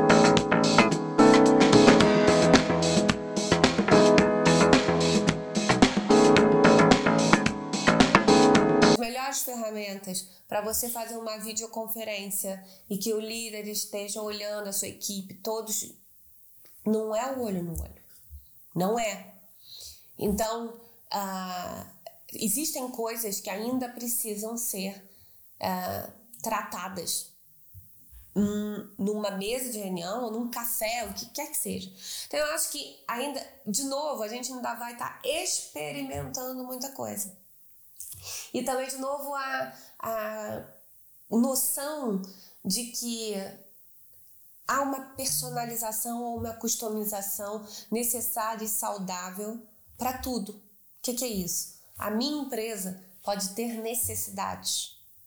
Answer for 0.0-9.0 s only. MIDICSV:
0, 0, Header, 1, 5, 480
1, 0, Start_track
1, 0, Tempo, 545455
1, 1765, Time_signature, 4, 2, 24, 8
1, 7881, End_track
2, 0, Start_track
2, 0, Title_t, "Grand piano"
2, 0, Program_c, 0, 0
2, 0, Note_on_c, 0, 51, 84
2, 0, Note_on_c, 0, 57, 77
2, 0, Note_on_c, 0, 59, 75
2, 0, Note_on_c, 0, 61, 77
2, 0, Note_on_c, 0, 68, 92
2, 1018, Note_off_c, 0, 51, 0
2, 1021, Note_off_c, 0, 57, 0
2, 1023, Note_off_c, 0, 59, 0
2, 1025, Note_off_c, 0, 61, 0
2, 1027, Note_off_c, 0, 68, 0
2, 1040, Note_on_c, 0, 51, 87
2, 1040, Note_on_c, 0, 57, 75
2, 1043, Note_on_c, 0, 59, 74
2, 1047, Note_on_c, 0, 61, 80
2, 1049, Note_on_c, 0, 69, 94
2, 1495, Note_off_c, 0, 51, 0
2, 1495, Note_off_c, 0, 57, 0
2, 1497, Note_off_c, 0, 59, 0
2, 1499, Note_off_c, 0, 61, 0
2, 1500, Note_off_c, 0, 69, 0
2, 1518, Note_on_c, 0, 51, 75
2, 1520, Note_on_c, 0, 57, 68
2, 1523, Note_on_c, 0, 59, 67
2, 1527, Note_on_c, 0, 61, 64
2, 1529, Note_on_c, 0, 68, 81
2, 1734, Note_off_c, 0, 51, 0
2, 1735, Note_off_c, 0, 57, 0
2, 1737, Note_off_c, 0, 59, 0
2, 1739, Note_off_c, 0, 61, 0
2, 1740, Note_off_c, 0, 68, 0
2, 1757, Note_on_c, 0, 52, 82
2, 1763, Note_on_c, 0, 56, 74
2, 1767, Note_on_c, 0, 59, 77
2, 1771, Note_on_c, 0, 63, 80
2, 1774, Note_on_c, 0, 68, 93
2, 3414, Note_off_c, 0, 52, 0
2, 3417, Note_off_c, 0, 56, 0
2, 3419, Note_off_c, 0, 59, 0
2, 3421, Note_off_c, 0, 63, 0
2, 3422, Note_off_c, 0, 68, 0
2, 3441, Note_on_c, 0, 52, 80
2, 3441, Note_on_c, 0, 56, 72
2, 3444, Note_on_c, 0, 59, 74
2, 3445, Note_on_c, 0, 63, 78
2, 3451, Note_on_c, 0, 68, 87
2, 3656, Note_off_c, 0, 52, 0
2, 3656, Note_off_c, 0, 56, 0
2, 3657, Note_off_c, 0, 59, 0
2, 3658, Note_off_c, 0, 63, 0
2, 3661, Note_off_c, 0, 68, 0
2, 3676, Note_on_c, 0, 52, 80
2, 3678, Note_on_c, 0, 56, 80
2, 3683, Note_on_c, 0, 59, 78
2, 3688, Note_on_c, 0, 63, 77
2, 3694, Note_on_c, 0, 68, 94
2, 5333, Note_off_c, 0, 52, 0
2, 5335, Note_off_c, 0, 56, 0
2, 5337, Note_off_c, 0, 59, 0
2, 5339, Note_off_c, 0, 63, 0
2, 5342, Note_off_c, 0, 68, 0
2, 5359, Note_on_c, 0, 51, 80
2, 5360, Note_on_c, 0, 57, 75
2, 5362, Note_on_c, 0, 59, 71
2, 5366, Note_on_c, 0, 61, 72
2, 5368, Note_on_c, 0, 68, 92
2, 5575, Note_off_c, 0, 51, 0
2, 5575, Note_off_c, 0, 57, 0
2, 5576, Note_off_c, 0, 59, 0
2, 5578, Note_off_c, 0, 61, 0
2, 5579, Note_off_c, 0, 68, 0
2, 5597, Note_on_c, 0, 51, 88
2, 5600, Note_on_c, 0, 57, 80
2, 5605, Note_on_c, 0, 59, 75
2, 5609, Note_on_c, 0, 61, 78
2, 5614, Note_on_c, 0, 68, 93
2, 7254, Note_off_c, 0, 51, 0
2, 7255, Note_off_c, 0, 57, 0
2, 7258, Note_off_c, 0, 59, 0
2, 7260, Note_off_c, 0, 61, 0
2, 7262, Note_off_c, 0, 68, 0
2, 7280, Note_on_c, 0, 51, 82
2, 7281, Note_on_c, 0, 57, 71
2, 7285, Note_on_c, 0, 59, 76
2, 7285, Note_on_c, 0, 61, 76
2, 7288, Note_on_c, 0, 68, 88
2, 7495, Note_off_c, 0, 51, 0
2, 7496, Note_off_c, 0, 57, 0
2, 7498, Note_off_c, 0, 59, 0
2, 7498, Note_off_c, 0, 61, 0
2, 7499, Note_off_c, 0, 68, 0
2, 7510, Note_on_c, 0, 51, 83
2, 7514, Note_on_c, 0, 57, 76
2, 7520, Note_on_c, 0, 59, 78
2, 7523, Note_on_c, 0, 61, 74
2, 7528, Note_on_c, 0, 68, 95
2, 7881, Note_off_c, 0, 51, 0
2, 7881, Note_off_c, 0, 57, 0
2, 7881, Note_off_c, 0, 59, 0
2, 7881, Note_off_c, 0, 61, 0
2, 7881, Note_off_c, 0, 68, 0
2, 7881, End_track
3, 0, Start_track
3, 0, Title_t, "Slap bass"
3, 0, Program_c, 1, 36
3, 82, Note_on_c, 1, 33, 87
3, 163, Note_off_c, 1, 33, 0
3, 209, Note_on_c, 1, 33, 87
3, 355, Note_off_c, 1, 33, 0
3, 451, Note_on_c, 1, 33, 86
3, 689, Note_off_c, 1, 33, 0
3, 689, Note_on_c, 1, 45, 83
3, 761, Note_off_c, 1, 45, 0
3, 1649, Note_on_c, 1, 33, 82
3, 1721, Note_off_c, 1, 33, 0
3, 1766, Note_on_c, 1, 40, 93
3, 1844, Note_off_c, 1, 40, 0
3, 2003, Note_on_c, 1, 40, 90
3, 2083, Note_off_c, 1, 40, 0
3, 2131, Note_on_c, 1, 40, 89
3, 2276, Note_off_c, 1, 40, 0
3, 2368, Note_on_c, 1, 40, 82
3, 2610, Note_off_c, 1, 40, 0
3, 2610, Note_on_c, 1, 28, 85
3, 2681, Note_off_c, 1, 28, 0
3, 3091, Note_on_c, 1, 40, 88
3, 3333, Note_off_c, 1, 40, 0
3, 3333, Note_on_c, 1, 28, 86
3, 3403, Note_off_c, 1, 28, 0
3, 3443, Note_on_c, 1, 35, 73
3, 3523, Note_off_c, 1, 35, 0
3, 3679, Note_on_c, 1, 40, 94
3, 3761, Note_off_c, 1, 40, 0
3, 3925, Note_on_c, 1, 40, 89
3, 4004, Note_off_c, 1, 40, 0
3, 4051, Note_on_c, 1, 40, 85
3, 4196, Note_off_c, 1, 40, 0
3, 4293, Note_on_c, 1, 40, 85
3, 4530, Note_off_c, 1, 40, 0
3, 4530, Note_on_c, 1, 28, 84
3, 4602, Note_off_c, 1, 28, 0
3, 5011, Note_on_c, 1, 35, 97
3, 5082, Note_off_c, 1, 35, 0
3, 5602, Note_on_c, 1, 33, 93
3, 5683, Note_off_c, 1, 33, 0
3, 5844, Note_on_c, 1, 33, 87
3, 5924, Note_off_c, 1, 33, 0
3, 5970, Note_on_c, 1, 33, 91
3, 6116, Note_off_c, 1, 33, 0
3, 6210, Note_on_c, 1, 33, 89
3, 6451, Note_off_c, 1, 33, 0
3, 6451, Note_on_c, 1, 45, 84
3, 6522, Note_off_c, 1, 45, 0
3, 6929, Note_on_c, 1, 33, 90
3, 7169, Note_off_c, 1, 33, 0
3, 7169, Note_on_c, 1, 45, 82
3, 7241, Note_off_c, 1, 45, 0
3, 7279, Note_on_c, 1, 40, 75
3, 7361, Note_off_c, 1, 40, 0
3, 7526, Note_on_c, 1, 33, 96
3, 7605, Note_off_c, 1, 33, 0
3, 7762, Note_on_c, 1, 33, 87
3, 7843, Note_off_c, 1, 33, 0
3, 7881, End_track
4, 0, Start_track
4, 0, Title_t, "Muted slap bass strokes"
4, 1521, Note_on_c, 9, 29, 39
4, 1609, Note_off_c, 9, 29, 0
4, 7881, End_track
5, 0, Start_track
5, 0, Title_t, "Drums"
5, 83, Note_on_c, 9, 46, 99
5, 171, Note_off_c, 9, 46, 0
5, 215, Note_on_c, 9, 63, 55
5, 219, Note_on_c, 9, 42, 78
5, 303, Note_off_c, 9, 63, 0
5, 307, Note_off_c, 9, 42, 0
5, 326, Note_on_c, 9, 36, 114
5, 334, Note_on_c, 9, 42, 70
5, 414, Note_off_c, 9, 36, 0
5, 422, Note_off_c, 9, 42, 0
5, 560, Note_on_c, 9, 46, 104
5, 648, Note_off_c, 9, 46, 0
5, 697, Note_on_c, 9, 42, 78
5, 698, Note_on_c, 9, 63, 80
5, 785, Note_off_c, 9, 42, 0
5, 786, Note_off_c, 9, 63, 0
5, 804, Note_on_c, 9, 64, 86
5, 808, Note_on_c, 9, 42, 65
5, 892, Note_off_c, 9, 64, 0
5, 896, Note_off_c, 9, 42, 0
5, 1039, Note_on_c, 9, 63, 53
5, 1046, Note_on_c, 9, 46, 96
5, 1127, Note_off_c, 9, 63, 0
5, 1134, Note_off_c, 9, 46, 0
5, 1176, Note_on_c, 9, 37, 76
5, 1176, Note_on_c, 9, 42, 75
5, 1264, Note_off_c, 9, 37, 0
5, 1264, Note_off_c, 9, 42, 0
5, 1282, Note_on_c, 9, 42, 60
5, 1370, Note_off_c, 9, 42, 0
5, 1411, Note_on_c, 9, 38, 48
5, 1419, Note_on_c, 9, 63, 73
5, 1499, Note_off_c, 9, 38, 0
5, 1507, Note_off_c, 9, 63, 0
5, 1518, Note_on_c, 9, 46, 103
5, 1523, Note_on_c, 9, 47, 74
5, 1606, Note_off_c, 9, 46, 0
5, 1611, Note_off_c, 9, 47, 0
5, 1646, Note_on_c, 9, 38, 75
5, 1649, Note_on_c, 9, 42, 80
5, 1652, Note_on_c, 9, 64, 78
5, 1734, Note_off_c, 9, 38, 0
5, 1737, Note_off_c, 9, 42, 0
5, 1740, Note_off_c, 9, 64, 0
5, 1759, Note_on_c, 9, 42, 69
5, 1762, Note_on_c, 9, 49, 79
5, 1765, Note_on_c, 9, 36, 125
5, 1770, Note_on_c, 9, 63, 77
5, 1847, Note_off_c, 9, 42, 0
5, 1850, Note_off_c, 9, 49, 0
5, 1853, Note_off_c, 9, 36, 0
5, 1858, Note_off_c, 9, 63, 0
5, 1890, Note_on_c, 9, 64, 80
5, 1978, Note_off_c, 9, 64, 0
5, 2001, Note_on_c, 9, 46, 100
5, 2089, Note_off_c, 9, 46, 0
5, 2123, Note_on_c, 9, 63, 61
5, 2130, Note_on_c, 9, 42, 77
5, 2211, Note_off_c, 9, 63, 0
5, 2218, Note_off_c, 9, 42, 0
5, 2232, Note_on_c, 9, 38, 107
5, 2246, Note_on_c, 9, 42, 66
5, 2249, Note_on_c, 9, 36, 120
5, 2320, Note_off_c, 9, 38, 0
5, 2334, Note_off_c, 9, 42, 0
5, 2337, Note_off_c, 9, 36, 0
5, 2484, Note_on_c, 9, 46, 113
5, 2572, Note_off_c, 9, 46, 0
5, 2608, Note_on_c, 9, 63, 88
5, 2613, Note_on_c, 9, 42, 66
5, 2696, Note_off_c, 9, 63, 0
5, 2701, Note_off_c, 9, 42, 0
5, 2715, Note_on_c, 9, 42, 62
5, 2724, Note_on_c, 9, 36, 123
5, 2803, Note_off_c, 9, 42, 0
5, 2812, Note_off_c, 9, 36, 0
5, 2961, Note_on_c, 9, 46, 103
5, 2964, Note_on_c, 9, 63, 57
5, 3049, Note_off_c, 9, 46, 0
5, 3052, Note_off_c, 9, 63, 0
5, 3093, Note_on_c, 9, 42, 66
5, 3096, Note_on_c, 9, 37, 72
5, 3181, Note_off_c, 9, 42, 0
5, 3184, Note_off_c, 9, 37, 0
5, 3200, Note_on_c, 9, 38, 115
5, 3204, Note_on_c, 9, 36, 116
5, 3208, Note_on_c, 9, 42, 62
5, 3288, Note_off_c, 9, 38, 0
5, 3292, Note_off_c, 9, 36, 0
5, 3296, Note_off_c, 9, 42, 0
5, 3329, Note_on_c, 9, 62, 47
5, 3331, Note_on_c, 9, 63, 85
5, 3417, Note_off_c, 9, 62, 0
5, 3419, Note_off_c, 9, 63, 0
5, 3443, Note_on_c, 9, 46, 105
5, 3531, Note_off_c, 9, 46, 0
5, 3570, Note_on_c, 9, 42, 76
5, 3658, Note_off_c, 9, 42, 0
5, 3680, Note_on_c, 9, 36, 127
5, 3680, Note_on_c, 9, 42, 60
5, 3684, Note_on_c, 9, 63, 88
5, 3686, Note_on_c, 9, 62, 50
5, 3768, Note_off_c, 9, 36, 0
5, 3768, Note_off_c, 9, 42, 0
5, 3772, Note_off_c, 9, 63, 0
5, 3774, Note_off_c, 9, 62, 0
5, 3920, Note_on_c, 9, 46, 111
5, 4008, Note_off_c, 9, 46, 0
5, 4049, Note_on_c, 9, 42, 65
5, 4054, Note_on_c, 9, 63, 64
5, 4137, Note_off_c, 9, 42, 0
5, 4142, Note_off_c, 9, 63, 0
5, 4162, Note_on_c, 9, 38, 121
5, 4164, Note_on_c, 9, 36, 102
5, 4165, Note_on_c, 9, 42, 67
5, 4250, Note_off_c, 9, 38, 0
5, 4252, Note_off_c, 9, 36, 0
5, 4253, Note_off_c, 9, 42, 0
5, 4404, Note_on_c, 9, 46, 112
5, 4492, Note_off_c, 9, 46, 0
5, 4531, Note_on_c, 9, 42, 69
5, 4534, Note_on_c, 9, 63, 78
5, 4619, Note_off_c, 9, 42, 0
5, 4622, Note_off_c, 9, 63, 0
5, 4637, Note_on_c, 9, 64, 84
5, 4642, Note_on_c, 9, 42, 62
5, 4653, Note_on_c, 9, 36, 121
5, 4725, Note_off_c, 9, 64, 0
5, 4730, Note_off_c, 9, 42, 0
5, 4741, Note_off_c, 9, 36, 0
5, 4883, Note_on_c, 9, 46, 93
5, 4895, Note_on_c, 9, 63, 68
5, 4971, Note_off_c, 9, 46, 0
5, 4983, Note_off_c, 9, 63, 0
5, 5010, Note_on_c, 9, 37, 71
5, 5020, Note_on_c, 9, 42, 66
5, 5098, Note_off_c, 9, 37, 0
5, 5108, Note_off_c, 9, 42, 0
5, 5124, Note_on_c, 9, 38, 120
5, 5129, Note_on_c, 9, 36, 119
5, 5134, Note_on_c, 9, 42, 66
5, 5212, Note_off_c, 9, 38, 0
5, 5217, Note_off_c, 9, 36, 0
5, 5222, Note_off_c, 9, 42, 0
5, 5250, Note_on_c, 9, 63, 81
5, 5338, Note_off_c, 9, 63, 0
5, 5372, Note_on_c, 9, 46, 101
5, 5460, Note_off_c, 9, 46, 0
5, 5496, Note_on_c, 9, 42, 76
5, 5496, Note_on_c, 9, 62, 34
5, 5496, Note_on_c, 9, 64, 74
5, 5584, Note_off_c, 9, 42, 0
5, 5584, Note_off_c, 9, 62, 0
5, 5584, Note_off_c, 9, 64, 0
5, 5601, Note_on_c, 9, 36, 127
5, 5603, Note_on_c, 9, 42, 62
5, 5613, Note_on_c, 9, 63, 84
5, 5689, Note_off_c, 9, 36, 0
5, 5691, Note_off_c, 9, 42, 0
5, 5701, Note_off_c, 9, 63, 0
5, 5738, Note_on_c, 9, 64, 76
5, 5826, Note_off_c, 9, 64, 0
5, 5842, Note_on_c, 9, 46, 100
5, 5930, Note_off_c, 9, 46, 0
5, 5973, Note_on_c, 9, 42, 78
5, 5979, Note_on_c, 9, 63, 66
5, 6061, Note_off_c, 9, 42, 0
5, 6067, Note_off_c, 9, 63, 0
5, 6082, Note_on_c, 9, 38, 115
5, 6088, Note_on_c, 9, 36, 121
5, 6088, Note_on_c, 9, 42, 61
5, 6170, Note_off_c, 9, 38, 0
5, 6176, Note_off_c, 9, 36, 0
5, 6176, Note_off_c, 9, 42, 0
5, 6323, Note_on_c, 9, 46, 111
5, 6411, Note_off_c, 9, 46, 0
5, 6448, Note_on_c, 9, 63, 89
5, 6451, Note_on_c, 9, 42, 69
5, 6536, Note_off_c, 9, 63, 0
5, 6539, Note_off_c, 9, 42, 0
5, 6564, Note_on_c, 9, 42, 59
5, 6567, Note_on_c, 9, 36, 112
5, 6652, Note_off_c, 9, 42, 0
5, 6655, Note_off_c, 9, 36, 0
5, 6804, Note_on_c, 9, 46, 100
5, 6805, Note_on_c, 9, 63, 60
5, 6892, Note_off_c, 9, 46, 0
5, 6893, Note_off_c, 9, 63, 0
5, 6926, Note_on_c, 9, 37, 71
5, 6931, Note_on_c, 9, 42, 70
5, 7014, Note_off_c, 9, 37, 0
5, 7019, Note_off_c, 9, 42, 0
5, 7041, Note_on_c, 9, 38, 112
5, 7047, Note_on_c, 9, 36, 113
5, 7052, Note_on_c, 9, 42, 62
5, 7129, Note_off_c, 9, 38, 0
5, 7135, Note_off_c, 9, 36, 0
5, 7140, Note_off_c, 9, 42, 0
5, 7174, Note_on_c, 9, 62, 47
5, 7176, Note_on_c, 9, 63, 87
5, 7262, Note_off_c, 9, 62, 0
5, 7264, Note_off_c, 9, 63, 0
5, 7285, Note_on_c, 9, 46, 107
5, 7373, Note_off_c, 9, 46, 0
5, 7417, Note_on_c, 9, 42, 80
5, 7505, Note_off_c, 9, 42, 0
5, 7521, Note_on_c, 9, 42, 60
5, 7522, Note_on_c, 9, 62, 44
5, 7524, Note_on_c, 9, 63, 98
5, 7525, Note_on_c, 9, 36, 113
5, 7609, Note_off_c, 9, 42, 0
5, 7610, Note_off_c, 9, 62, 0
5, 7612, Note_off_c, 9, 63, 0
5, 7613, Note_off_c, 9, 36, 0
5, 7650, Note_on_c, 9, 64, 74
5, 7738, Note_off_c, 9, 64, 0
5, 7759, Note_on_c, 9, 46, 115
5, 7847, Note_off_c, 9, 46, 0
5, 7881, End_track
0, 0, End_of_file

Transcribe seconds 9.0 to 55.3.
melhores ferramentas para você fazer uma videoconferência e que o líder esteja olhando a sua equipe, todos. Não é o olho no olho. Não é. Então, uh, existem coisas que ainda precisam ser uh, tratadas numa mesa de reunião ou num café, o que quer que seja. Então eu acho que ainda, de novo, a gente ainda vai estar tá experimentando muita coisa. E também, de novo, a, a noção de que há uma personalização ou uma customização necessária e saudável para tudo. O que, que é isso? A minha empresa pode ter necessidades